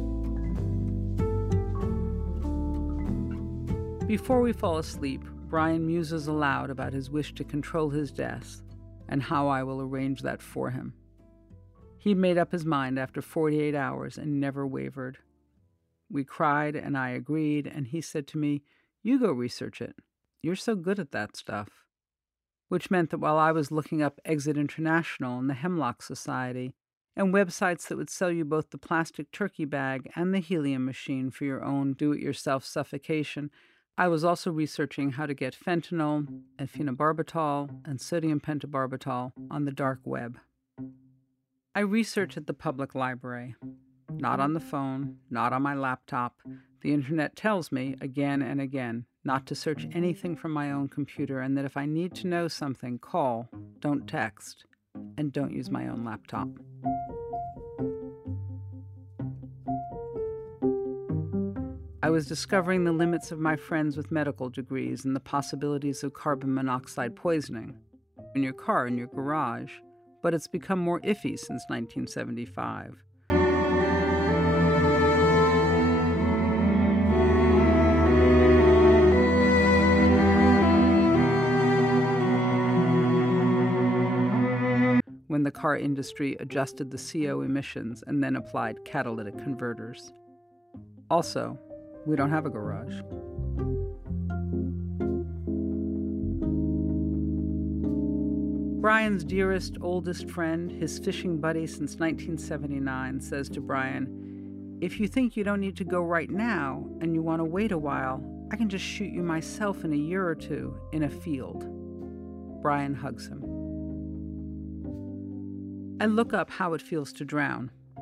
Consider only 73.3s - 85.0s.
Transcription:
73.30 77.06 E2 soft
73.30 74.27 F#3 soft
73.30 75.22 D4 soft
73.30 73.82 F#4 soft
73.80 74.30 G4 medium
74.29 74.76 E3 soft
74.29 76.62 A4 medium
74.74 75.23 D3 soft
75.21 76.15 E3 soft
75.21 75.68 C4 soft
75.68 76.14 B3 soft
76.15 76.63 F#3 soft
76.15 77.12 A3 soft
76.61 77.11 G3 soft
77.09 79.13 D#2 soft
77.09 78.08 A3 soft
77.09 78.07 B3 soft
77.09 77.59 F#4 medium
77.58 78.08 E4 medium
78.05 78.61 B3 soft
78.05 79.12 D#4 soft
78.05 79.14 F#4 medium
78.59 79.12 A3 medium
79.11 81.14 E2 medium
79.11 81.12 G3 soft
79.11 79.60 B3 soft
79.11 80.11 B4 medium
79.61 81.12 B3 medium
80.12 80.63 G4 medium
80.62 81.17 E4 medium
81.15 85.01 B2 soft
81.15 82.08 D#3 soft
81.15 85.01 B3 soft
81.15 82.22 G4 medium
82.21 82.76 F#3 soft
82.21 84.36 F#4 soft
82.75 83.31 E3 soft
83.29 84.38 F#3 soft
84.36 85.01 B3 medium

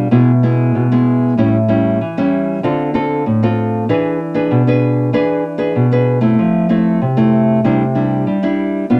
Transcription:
0.11 0.71 B2 medium
0.11 0.30 G#3 medium
0.11 0.30 B3 medium
0.11 0.31 E4 medium
0.43 0.85 G#3 medium
0.43 0.85 B3 medium
0.43 0.86 E4 medium
0.75 1.35 B2 medium
0.92 1.33 G#3 medium
0.92 1.33 B3 medium
0.92 1.33 E4 medium
1.37 1.97 A2 medium
1.37 1.56 G3 medium
1.37 1.56 C#4 medium
1.37 1.57 E4 medium
1.68 1.98 G3 medium
1.68 1.98 C#4 medium
1.68 1.99 E4 medium
2.01 2.60 E3 medium
2.17 2.59 G3 medium
2.17 2.59 C#4 medium
2.17 2.59 E4 medium
2.63 3.23 D3 medium
2.63 2.90 C4 medium
2.63 2.90 F4 medium
2.63 2.90 A4 medium
2.94 3.24 C4 medium
2.94 3.24 F4 medium
2.94 3.24 A4 medium
3.26 3.85 A2 medium
3.43 3.84 C4 medium
3.43 3.84 F4 medium
3.43 3.84 A4 medium
3.89 4.48 E3 medium
3.89 4.18 D4 medium
3.89 4.18 G#4 medium
3.89 4.18 B4 medium
4.34 4.61 D4 medium
4.34 4.61 G#4 soft
4.34 4.62 B4 medium
4.51 5.10 B2 medium
4.67 5.09 D4 medium
4.67 5.09 G#4 medium
4.67 5.09 B4 medium
5.13 5.73 E3 medium
5.13 5.43 D4 medium
5.13 5.43 G#4 medium
5.13 5.43 B4 medium
5.58 5.85 D4 medium
5.58 5.86 G#4 medium
5.58 5.86 B4 medium
5.76 6.35 B2 medium
5.92 6.18 D4 medium
5.92 6.18 G#4 medium
5.92 6.18 B4 medium
6.21 6.68 A3 medium
6.21 6.69 C4 medium
6.21 6.69 E4 medium
6.39 6.98 F3 medium
6.69 6.99 A3 medium
6.69 6.99 C4 medium
6.69 6.99 E4 medium
7.02 7.61 C3 medium
7.17 7.59 A3 medium
7.17 7.59 C4 medium
7.17 7.59 E4 medium
7.64 8.24 C3 medium
7.64 7.82 G3 medium
7.64 7.83 D4 medium
7.64 7.83 E4 medium
7.95 8.26 G3 soft
7.95 8.37 D4 medium
7.95 8.37 E4 medium
8.27 8.42 G3 medium
8.43 8.84 G3 medium
8.43 8.84 D4 medium
8.43 8.85 E4 medium
8.90 8.99 B2 medium
8.90 8.99 B3 medium
8.90 8.99 D4 medium
8.90 8.99 F4 medium

